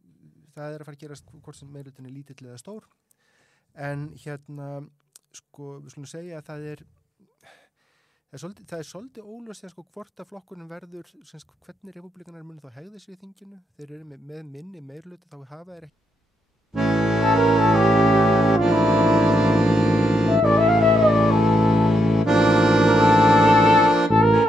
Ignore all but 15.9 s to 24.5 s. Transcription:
16.75 tuba A1, accordion E3 A3 C#4
17.22 cornet A4
17.36 cornet A#4
17.58 cornet A4
17.74 cornet G4
18.43 cornet G4
18.56 tuba A1, accordion F3 A#3 D4, cornet F4
18.71 cornet E4
20.28 cornet E5
20.42 tuba A1, accordion C#3 E3 A3, cornet D5
20.58 cornet E5
20.68 cornet F5
20.82 cornet E5
20.97 cornet D5
21.31 cornet A4
22.25 tuba A1, accordion F3 A#3 D4
22.87 cornet A#4
22.97 cornet A4
24.10 tuba A1, cornet A4
24.22 cornet A#4
24.31 accordion E3 A3 C#4

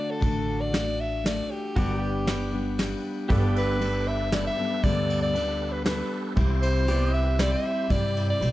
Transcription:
Already playing: steel-string acoustic guitar D3 A3 D4 F#4 A4, pedal steel guitar F#4 A4 D5, soprano saxophone D5
0.11 soprano saxophone A4
0.20 upright bass A1, steel-string acoustic guitar D3 A3 D4 F#4 A4, kick, ride
0.61 soprano saxophone D5
0.72 steel-string acoustic guitar A3 D4 F#4 A4, snare, ride
1.00 soprano saxophone E5
1.24 steel-string acoustic guitar A3 D4 F#4 A4, soprano saxophone D5, snare, ride
1.51 soprano saxophone G4
1.76 upright bass G1, steel-string acoustic guitar G2 D3 G3 B3 D4 G4, pedal steel guitar F#4 A4 D5, kick, ride
1.96 pedal steel guitar G4
2.02 pedal steel guitar B4
2.26 steel-string acoustic guitar G3 B3 D4 G4, snare, ride
2.51 steel-string acoustic guitar G3 B3 D4 G4
2.78 steel-string acoustic guitar G3 B3 D4 G4, snare, ride
3.29 upright bass G1, steel-string acoustic guitar G2 D3 G3 B3 D4 A4, pedal steel guitar G4 B4 D5, tonewheel organ G4 A4 B4, kick, ride
3.56 soprano saxophone B4, ride
3.80 steel-string acoustic guitar G3 B3 D4 A4, tonewheel organ G4 A4 B4, ride
4.07 soprano saxophone E5
4.32 steel-string acoustic guitar G3 B3 D4 A4, tonewheel organ G4 A4 B4, soprano saxophone D5, snare, ride
4.47 soprano saxophone E5
4.57 steel-string acoustic guitar G3 B3 D4 A4
4.83 upright bass D2, steel-string acoustic guitar G2 D3 G3 B3 D4 A4, tonewheel organ G4 A4 D5, soprano saxophone D5, kick, ride
5.10 ride
5.22 soprano saxophone D5
5.33 steel-string acoustic guitar G3 B3 D4, tonewheel organ G4 A4 B4, ride
5.37 steel-string acoustic guitar A4
5.72 soprano saxophone B4
5.84 steel-string acoustic guitar G3 B3 D4 A4, tonewheel organ G4 A4 B4, soprano saxophone B4, snare, ride
6.36 upright bass C2, steel-string acoustic guitar C3 G3 C4 E4 G4, tonewheel organ E4 G4 C5, kick, ride
6.62 soprano saxophone C5, ride
6.88 steel-string acoustic guitar G3 C4 E4 G4, pedal steel guitar B3 G4 D5, tonewheel organ E4 G4 B4, ride
7.10 pedal steel guitar C4, soprano saxophone E5
7.16 pedal steel guitar E5
7.38 steel-string acoustic guitar G3 C4 E4 G4, tonewheel organ E4 G4 C5, soprano saxophone D5, snare, ride
7.52 soprano saxophone E5
7.89 upright bass G2, steel-string acoustic guitar C3 G3 C4 E4 G4, tonewheel organ E4 G4 D5, soprano saxophone D5, kick, ride
8.17 ride
8.30 soprano saxophone D5
8.40 upright bass B1, steel-string acoustic guitar G3 C4 E4 G4, tonewheel organ E4 G4 C5, ride

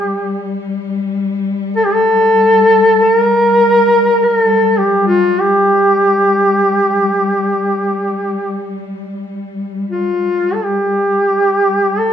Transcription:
Already playing: cello section G3, duduk G4
1.76 duduk A4
1.85 duduk G4
1.94 duduk A4
3.03 duduk A4
3.16 duduk A#4
4.24 duduk A#4
4.37 duduk A4
4.78 duduk G4
5.08 duduk F4
5.40 duduk G4
9.91 duduk F4
10.54 duduk A4
10.64 duduk G4
11.99 duduk A4

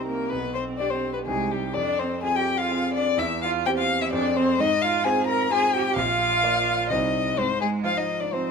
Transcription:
Already playing: grand piano C2 C4 D#4 G4
0.06 cello A#3, violin A#4
0.29 grand piano B1, cello B3, violin B4
0.55 cello C4, violin C5
0.78 cello D4, grand piano D4 G4, violin D5
0.90 cello C4, violin C5
1.13 cello B3, violin B4
1.26 grand piano C2 C4 D#4 G4, cello G#3, violin G#4
1.51 cello G3, violin G4
1.74 grand piano F2, cello D4, violin D5
1.99 cello C4, violin C5
2.23 grand piano C4 F4 G#4, cello G#4, violin G#5
2.35 cello G4, violin G5
2.58 cello F4, violin F5
2.71 grand piano C4 F4 G#4
2.94 cello D4, violin D5
3.17 grand piano E2, cello E4, violin E5
3.42 cello F4, violin F5
3.65 grand piano C4 G4 C5, cello G4, violin G5
3.77 cello F4, violin F5
4.01 cello E4, violin E5
4.12 grand piano F2 C4 G#4 C5, cello D4, violin D5
4.35 cello C4, violin C5
4.58 grand piano G#2, cello D#4, violin D#5
4.81 cello F4, violin F5
5.04 grand piano C4 F4 C5, cello G#4, violin G#5
5.27 cello A#4, violin A#5
5.50 grand piano C4 F4 C5, cello G#4, violin G#5
5.75 cello G4, violin G5
5.96 grand piano A#1, cello F4, violin F5
6.43 grand piano A#3 F4 D5
6.90 grand piano C2 G3 C4 C5, cello D#4, violin D#5
7.37 grand piano G#2, cello C4, violin C5
7.60 cello G#3, violin G#4
7.84 grand piano F3 D#4 C5, cello F4, violin F5
7.96 cello D#4, violin D#5
8.20 cello D4, violin D5
8.32 grand piano F3 D#4 C5, cello C4, violin C5

